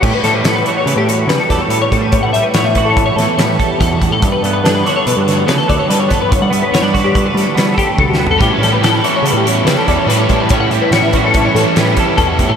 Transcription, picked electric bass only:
\new Staff \with { instrumentName = "Picked electric bass" } { \clef bass \time 5/4 \key a \mixolydian \tempo 4 = 143 a,16 r16 a,8 a,8 r8 cis16 a,8. cis16 r16 e,16 r16 a,8 a,8~ | a,16 a,16 a,16 r16 a,16 a,4~ a,16 a,16 r16 a,8 r8 e,8. a,16 | g,16 r16 g,8 g,8 r8 b,16 g,8. cis16 r16 d,16 r16 g8 g,8~ | g,16 g16 g16 r16 g,16 g,4~ g,16 g16 r16 g8 r8 d,8. e,16 |
a,16 r16 a,8 a,8 r8 cis16 a,8. cis16 r16 e,16 r16 a,8 a,8~ | a,16 a,16 a,16 r16 a,16 a,4~ a,16 a,16 r16 a,8 r8 e,8. a,16 | }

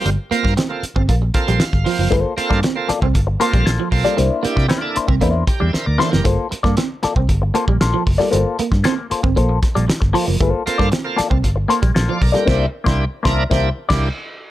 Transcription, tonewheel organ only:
\new Staff \with { instrumentName = "Tonewheel organ" } { \time 4/4 \key g \dorian \tempo 4 = 116 << { r2 r8 a'16 c''16 f''4 | r1 | r2 r8 <g' g'' bes''>16 <e'' g''>16 <bes' c'' e''>16 <bes' d''>16 <a' c''>16 <g' bes'>16 | r1 |
r1 | r2. r16 <d'' f''>16 <bes' d''>16 <g' bes'>16 | r1 | } \\ { r8 <bes c' f' bes'>8 r16 <bes c' f' a'>16 r16 <f' a'>16 <f' a'>16 r16 <bes c' f'>8 r8 <bes c' f' c''>8 | r8 <bes c' f' a'>8 r16 <bes c' f' a'>16 r16 <f' a'>16 <f' a'>16 r16 <bes c' f' a'>8 r8 <bes c' f' a'>8 | r8 <bes d' e' g'>8 r16 <bes d' e' a'>16 r16 <e' bes'>16 <e' g'>16 r4. r16 | r1 |
r1 | r8 <bes c' f' a'>8 r16 <bes c' f' a'>16 r16 <f' a'>16 <f' a'>16 r4. r16 | <bes d' e' g'>8 r16 <bes d' e' g'>8 r16 <bes d' e' bes'>8 <bes d' e' g'>8 r16 <bes d' e' g'>8 r8. | } >> }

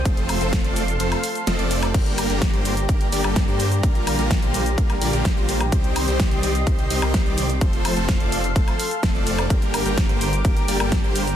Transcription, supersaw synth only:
\new Staff \with { instrumentName = "Supersaw synth" } { \time 4/4 \key g \minor \tempo 4 = 127 <f a c' a' c''>8. <f a c' a' c''>8 <f a c' a' d''>16 r8 <f a c' a' c''>16 r8. <f a c' a' ees''>16 <f a c' a' d''>8 r16 | <d g bes g' bes'>8. <d g bes g' bes'>8 <d g bes g' c''>16 r8 <d g bes g' bes'>16 r16 <d g bes g' d''>16 <d g bes g' a'>8 <d g bes g' c''>16 r8 | <d g bes f' bes'>8. <d g bes f' bes'>8 <d g bes f' c''>16 r8 <d g bes f' bes'>16 r16 <d g bes f' d''>16 <d g bes f' g'>8 <d g bes f' c''>16 r8 | <ees g c' g' c''>8. <ees g c' g' c''>8 <ees g c' g' d''>16 r8 <ees g c' g' c''>16 r16 <ees g c' g' ees''>16 <ees g c' g' bes'>8 <ees g c' g' d''>16 r8 |
<f a c' a' c''>8. <f a c' a' c''>8 <f a c' a' d''>16 r8 <f a c' a' c''>16 r8. <f a c' a' ees''>16 <f a c' a' d''>8 r16 | <d g bes g' bes'>8. <d g bes g' bes'>8 <d g bes g' c''>16 r8 <d g bes g' bes'>16 r16 <d g bes g' d''>16 <d g bes g' a'>8 <d g bes g' c''>16 r8 | }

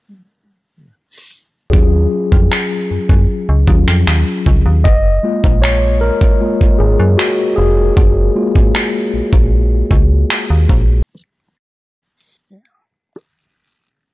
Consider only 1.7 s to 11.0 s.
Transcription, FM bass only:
\new Staff \with { instrumentName = "FM bass" } { \clef bass \time 4/4 \key fis \major \tempo 4 = 77 dis,8 r16 eis,16 r8 fis,16 fis,16 r16 cis,16 dis,16 eis,16 dis,16 r16 cis,16 dis,16 | fis,,8 r16 ais,,4 r8. gis,,16 fis,16 r8 eis,,8 | fis,,8 r16 gis,,16 r8 ais,,16 ais,,8. cis,8 r16 dis,16 ais,,8 | }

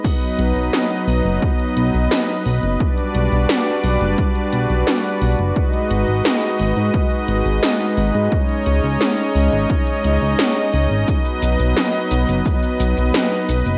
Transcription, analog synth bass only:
\new Staff \with { instrumentName = "Analog synth bass" } { \clef bass \time 4/4 \key b \major \tempo 4 = 87 r8 b,,16 b,,16 r8 b,,16 fis,,16 r8 b,,16 b,,16 r8 b,,16 fis,,16 | r8 b,,16 b,,16 r8 b,,16 fis,,16 r8 b,,16 b,,16 r8 b,,16 fis,,16 | r8 gis,,16 gis,,16 r8 gis,,16 gis,16 r8 gis,,16 gis,,16 r8 gis,,16 gis,16 | r8 cis,16 cis,16 r8 cis,16 gis,,16 r8 cis,16 cis,16 r8 cis,16 gis,,16 |
r8 b,,16 b,,16 r8 b,,16 fis,,16 r8 b,,16 b,,16 r8 b,,16 fis,,16 | }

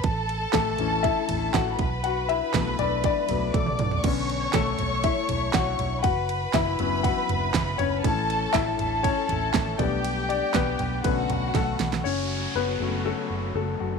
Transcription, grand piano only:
<<
  \new Staff \with { instrumentName = "Grand piano" } { \time 4/4 \key b \minor \tempo 4 = 120 r4 <a a'>4 <e' e''>4 <fis' fis''>4 | <fis' fis''>8 <e' e''>4 <d' d''>8 <d' d''>4 <a a'>8. r16 | r4 <a a'>4 <e' e''>4 <fis' fis''>4 | <fis' fis''>4 <e' e''>4 <fis' fis''>4. <cis' cis''>8~ |
<cis' cis''>4 <e' e''>4 <cis' cis''>4. <d' d''>8~ | <d' d''>8 <d' d''>8 <b b'>4 <b b'>4 <a a'>4 | <cis' cis''>4 <b b'>4 <a a'>4 <a a'>8 <fis fis'>8 | }
  \new Staff \with { instrumentName = "Grand piano" } { \time 4/4 \key b \minor r4. <e a cis'>4. r4 | r4 <fis a b>4. <fis a b>8 r4 | <d b cis'>4. r2 r8 | r4. <fis b cis'>8 r2 |
<e a cis'>8 r2. <g a b>8 | r2 <d a cis'>4. r8 | r4. <fis a cis'>8 r2 | }
>>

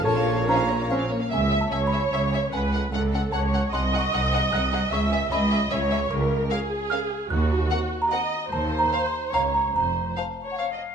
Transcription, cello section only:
\new Staff \with { instrumentName = "Cello section" } { \clef bass \time 3/4 \key bes \minor \tempo 4 = 149 bes,2~ bes,8 r8 | \key cis \minor cis,4 cis,4 cis,4 | cis,4 cis,4 cis,4 | bis,,4 bis,,4 bis,,4 |
cis,4 cis,4 cis,4 | \key bes \minor des,4 r2 | ees,4 r2 | ees,4 r4 des,4 |
f,4 r2 | }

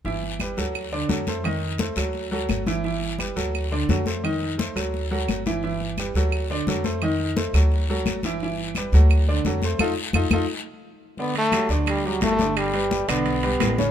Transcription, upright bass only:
\new Staff \with { instrumentName = "Upright bass" } { \clef bass \time 4/4 \key g \major \tempo 4 = 173 g,,4. d,4. f,4~ | f,4. d,4. g,,4~ | g,,4. d,4. f,4~ | f,4. d,4. g,,4~ |
g,,4. d,4. f,4~ | f,4. d,4. g,,4~ | g,,4. d,4. f,4 | f,8 r8 f,8 f,8 r2 |
r4. d,4. g,,4~ | g,,4. b,,4. a,,4 | }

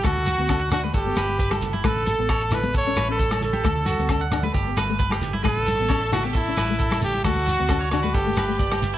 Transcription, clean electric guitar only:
\new Staff \with { instrumentName = "Clean electric guitar" } { \time 4/4 \key a \mixolydian \tempo 4 = 133 a'8 fis'8 a'16 fis''8 b'16 a'8 b'8 b'16 a'8 e'16 | b'8 a'8 cis''16 a'8 r16 a'8 b'8 a'16 a'8 g'16 | a'8 fis'8 a'16 fis''8 b'16 g'8 b'8 b'16 g'8 e'16 | b'8 a'8 cis''16 a'8 g'16 a'8 b'8 a'16 a'8 r16 |
a'8 fis'8 a'16 cis''8 b'16 a'8 b'8 d''16 g'8 e'16 | }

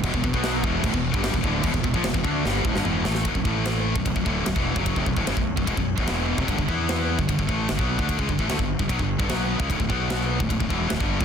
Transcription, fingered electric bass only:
\new Staff \with { instrumentName = "Fingered electric bass" } { \clef bass \time 4/4 \key b \minor \tempo 4 = 149 e,,16 e,,16 e,,16 b,,8. e,,8 d,,16 e,,8 g,,8 e,,16 d,,8 | e,,16 e,,16 e,,16 ais,,16 e,,16 e,,16 d,8 g,,8 d,,16 g,,16 e,,8 a,,8 | b,,,16 b,,,16 a,,4~ a,,16 b,,,16 b,,,16 b,,,16 d,,8 b,,,16 e,,8 fis,,16~ | fis,,16 eis,,16 b,,,16 d,,16 fis,,16 b,,,8 b,,,16 e,,16 b,,,8 b,,,16 e,,8. eis,,16 |
g,,16 g,,16 e,4~ e,16 g,,16 g,,16 g,,16 a,,8 g,,16 b,,8 d,16~ | d,16 cis,16 g,,16 a,,16 d,16 g,,8 g,,16 b,,16 g,,8 g,,16 b,,8. cis,16 | d,,16 d,,16 b,,4~ b,,16 d,,16 d,,16 d,,16 e,,8 d,,16 g,,8 a,,16 | }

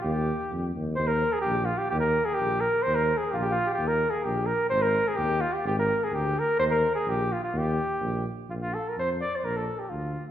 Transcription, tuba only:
\new Staff \with { instrumentName = "Tuba" } { \clef bass \time 2/4 \key ees \major \tempo 4 = 128 ees,4 f,8 ees,8 | ees,4 bes,,4 | ees,4 bes,,4 | ees,4 bes,,4 |
ees,4 bes,,4 | aes,,4 ees,4 | aes,,4 d,4 | ees,4 bes,,4 |
ees,4 bes,,4 | \key bes \major bes,,4 f,4 | bes,,4 d,4 | }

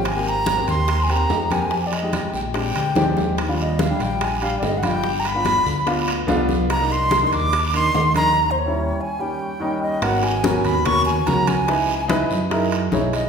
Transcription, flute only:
\new Staff \with { instrumentName = "Flute" } { \time 4/4 \key ees \major \tempo 4 = 144 aes''8 bes''4 c'''8~ \tuplet 3/2 { c'''8 aes''16 bes''8.~ } bes''8 aes''8~ | \tuplet 3/2 { aes''8 d''16 ees''8.~ } ees''8 g''8 g''4. r8 | r8 ees''8 f''8 g''8 aes''8 f''16. d''32 \tuplet 3/2 { ees''8 fis''16 g''8.~ } | \tuplet 3/2 { g''8 bes''16 b''8.~ } b''4. r4. |
bes''8 c'''8~ \tuplet 3/2 { c'''8 c'''16 d'''8.~ } d'''8 c'''4 bes''8~ | \tuplet 3/2 { bes''8 c''16 des''8.~ } des''8 aes''8 g''4. ees''8 | \key gis \minor fis''8 gis''4 b''8 cis'''8 gis''8 ais''8 gis''8~ | gis''4. r2 dis''8 | }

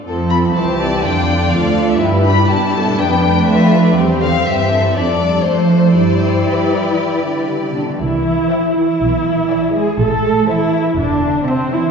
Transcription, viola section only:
\new Staff \with { instrumentName = "Viola section" } { \time 4/4 \key c \major \tempo 4 = 122 << { c'4 c'4 d'4 d'4 | e'8 d'8 d'2. | c'2 d'4 d'4 | e'2.~ e'8 d'8 |
e'4. e'2 gis'8 | a'4 e'4 d'4 c'8 e'8 | } \\ { f4 e4 d4 f4 | g2 b8 a4. | g8 d8 e4 f8 g8 a8 a8 | g2.~ g8 r8 |
r1 | r1 | } >> }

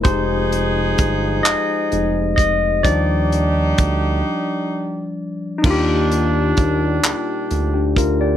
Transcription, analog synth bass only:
\new Staff \with { instrumentName = "Analog synth bass" } { \clef bass \time 6/8 \key ees \major \tempo 4. = 43 f,,4 g,,8 f,,8 f,,4 | ees,4 d,8 r4. | ees,4 ees,8 d,8 d,4 | }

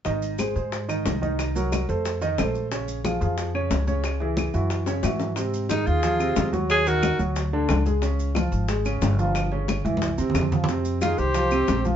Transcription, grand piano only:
\new Staff \with { instrumentName = "Grand piano" } { \time 4/4 \key aes \major \tempo 4 = 181 <ees ees' ees''>4 <aes aes' c''>8 <aes aes' c''>4 <ees ees' ees''>4 <ees ees' ees''>8~ | <ees ees' ees''>8 <ges ges' bes'>4 <a a' c''>4 <ees ees' ees''>8 <a a' c''>4 | <des des' des''>4 <f f' aes'>8 <f f' aes'>4 <des des' des''>4 <des des' des''>8~ | <des des' des''>8 <fes fes' aes'>4 <fes fes' ges'>4 <des des' des''>8 <fes fes' ges'>4 |
<c c'>4 <ees ees'>4 <f f'>8 <c c'>4 <ges ges'>8~ | <ges ges'>8 <ees ees'>4 <ges ges'>4 <d d'>4 <aes aes'>8 | <des des'>4 <f f'>4 <aes aes'>8 <des des'>4 <f f'>8~ | <f f'>8 <des des'>4 <fes fes'>4 <c c'>4 <f f'>8 |
<c c'>4 <ees ees'>4 <f f'>8 <c c'>4 <f f'>8 | }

